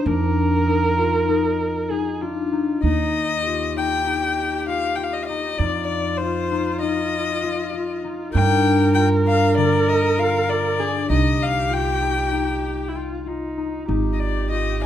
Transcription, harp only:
Already playing: D3 D#4 F4
0.06 D4
0.67 D#4
0.98 F4
1.28 D#4
1.91 D#4
2.22 D4
2.52 D#4
2.84 D#4
3.46 F4
3.77 D#4
4.06 D#4
4.68 F4
4.98 F4
5.29 D#4
5.61 D#4
6.22 F4
6.52 D#4
6.82 D#4
7.43 F4
7.73 F4
8.04 D#4
8.34 D4
8.95 F4
9.25 D4
9.56 D3
10.18 F4
10.49 F4
10.79 D4
11.09 D#4
11.70 F4
12.01 D#4
12.32 D#4
12.96 F4
13.26 F4
13.57 D#4
13.88 D#4
14.50 F4

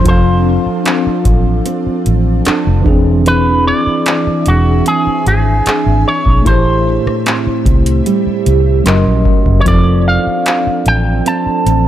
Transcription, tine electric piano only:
0.01 F3 F4
0.08 A4 F5
2.81 E3 D4
2.88 C4 G#4
6.42 A3 E4
6.48 G4 C5
8.84 F#3 C#4 A#4 C6
8.88 D#5
9.62 F3 C4
9.68 A4 D5

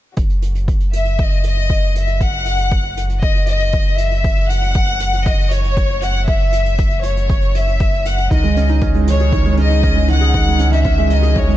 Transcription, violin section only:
0.94 E5
1.20 D#5
1.46 D#5
1.97 E5
2.21 F#5
3.22 D#5
3.48 D#5
3.98 E5
4.50 F#5
5.27 D#5
5.52 C#5
6.02 F#5
6.28 E5
7.05 C#5
7.55 E5
8.07 F#5
8.32 D#5
9.07 C#5
9.59 D#5
10.09 F#5
10.72 E5
11.11 D#5
11.37 C#5

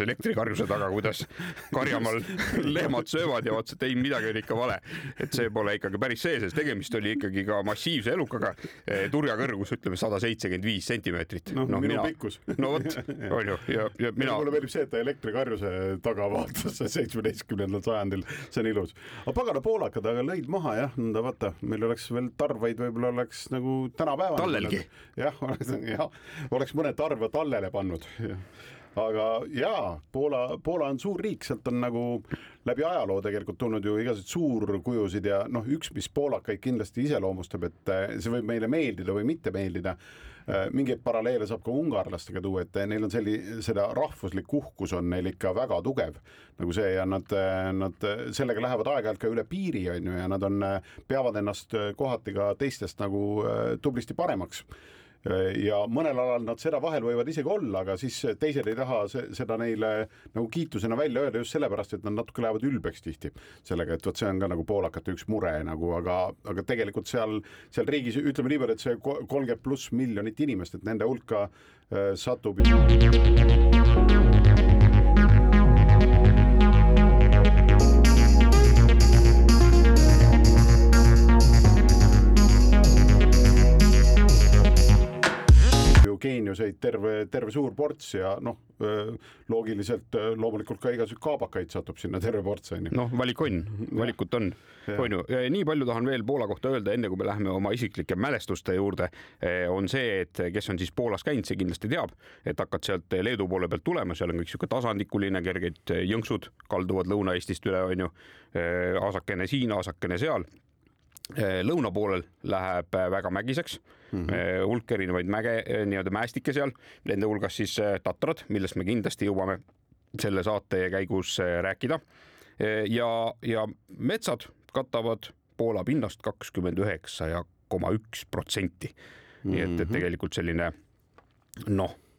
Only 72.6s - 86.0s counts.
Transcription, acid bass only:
72.65 A#3
72.76 A#2
72.89 A#2
73.00 A#2
73.13 A#3
73.24 G#2
73.37 A#2
73.48 A#2
73.72 A#3
73.85 A#2
74.09 G#3
74.21 G#2
74.33 G#2
74.45 G#2
74.57 G#3
74.68 F#2
74.81 G#2
74.93 G#2
75.16 G#3
75.29 G#2
75.53 G#3
75.64 G#2
75.77 G#2
75.88 G#2
76.01 G#3
76.12 F#2
76.24 G#2
76.36 G#2
76.60 G#3
76.73 G#2
76.97 G#3
77.08 G#2
77.21 G#2
77.32 G#2
77.45 G#3
77.56 F#2
77.69 G#2
77.80 A#2
78.04 A#3
78.16 A#2
78.40 A#3
78.52 A#2
78.65 A#2
78.76 A#2
78.89 A#3
79.00 G#2
79.13 A#2
79.24 A#2
79.48 A#3
79.61 A#2
79.85 A#3
79.96 A#2
80.09 A#2
80.20 A#2
80.33 A#3
80.44 G#2
80.56 A#2
80.68 A#2
80.92 A#3
81.05 A#2
81.29 A#3
81.40 A#2
81.53 A#2
81.65 G#2
81.77 G#3
81.89 F#2
82.01 G#2
82.12 G#2
82.36 G#3
82.48 G#2
82.73 G#3
82.84 G#2
82.97 G#2
83.08 G#2
83.21 G#3
83.32 F#2
83.45 G#2
83.56 G#2
83.80 G#3
83.93 G#2
84.17 G#3
84.28 G#2
84.41 G#2
84.52 G#2
84.65 G#3
84.76 F#2
84.88 G#2
85.48 A#2
85.61 C#4
85.72 A#2
85.85 D#3
85.96 A#2

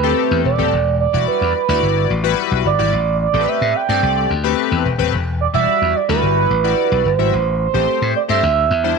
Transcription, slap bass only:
Already playing: D2
0.31 E2
0.45 E1
0.59 D#1
0.72 E1
1.14 E1
1.28 muted slap bass stroke
1.41 E2
1.69 D2
1.83 G1
2.10 A1
2.51 B1
2.65 G1
2.79 G#1
2.93 A1
3.34 A1
3.48 muted slap bass stroke
3.61 A2
3.89 G2
4.03 C2
4.30 D2
4.72 E2
4.85 E1
4.99 D#1
5.13 E1
5.54 E1
5.68 muted slap bass stroke
5.82 E2
6.09 D2
6.23 G1
6.50 A1
6.92 B1
7.05 G1
7.19 G#1
7.33 A1
7.74 A1
8.02 A2
8.29 G2
8.43 D2
8.71 E2

